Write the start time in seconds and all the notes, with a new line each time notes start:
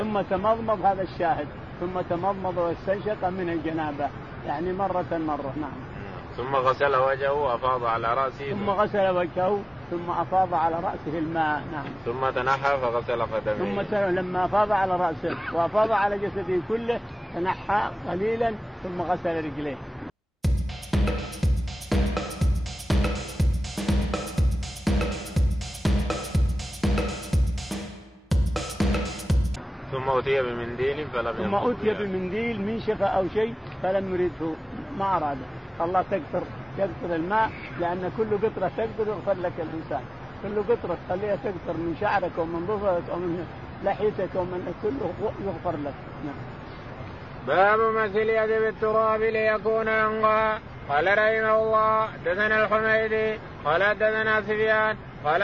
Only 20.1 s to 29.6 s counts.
20.44 kick, cabasa
20.57 cabasa
20.69 open hi-hat
20.83 cabasa
20.93 kick, snare, cabasa
21.07 cross-stick, cabasa
21.18 open hi-hat
21.33 cabasa
21.43 kick, cabasa
21.57 cabasa
21.68 open hi-hat
21.81 cabasa
21.92 kick, snare, cabasa
22.06 cabasa
22.17 cross-stick, open hi-hat
22.31 cabasa
22.41 kick, cabasa
22.55 cabasa
22.66 open hi-hat
22.79 cabasa
22.90 kick, snare, cabasa
23.04 cross-stick, cabasa
23.15 open hi-hat
23.29 cabasa
23.40 kick, cabasa
23.54 cabasa
23.64 open hi-hat
23.78 snare, cabasa
23.89 kick, snare, cabasa
24.01 cabasa
24.14 cross-stick, open hi-hat
24.27 cabasa
24.38 kick, cabasa
24.51 cabasa
24.63 open hi-hat
24.76 cabasa
24.87 kick, snare, cabasa
25.01 cross-stick, cabasa
25.12 open hi-hat
25.26 cabasa
25.36 kick, cabasa
25.51 cabasa
25.61 open hi-hat
25.74 cabasa
25.85 kick, snare, cabasa
25.99 cabasa
26.10 cross-stick, open hi-hat
26.24 cabasa
26.34 kick, cabasa
26.49 cabasa
26.59 open hi-hat
26.73 cabasa
26.84 kick, snare, cabasa
26.98 cross-stick, cabasa
27.09 open hi-hat
27.23 cabasa
27.33 kick, cabasa
27.47 cabasa
27.58 open hi-hat
27.71 snare, cabasa
28.31 kick, closed hi-hat, cabasa
28.46 cabasa
28.56 cross-stick, open hi-hat
28.70 closed hi-hat, cabasa
28.80 kick, snare, closed hi-hat, cabasa
28.94 cross-stick, cabasa
29.05 open hi-hat
29.19 closed hi-hat, cabasa
29.30 kick, closed hi-hat, cabasa
29.45 cabasa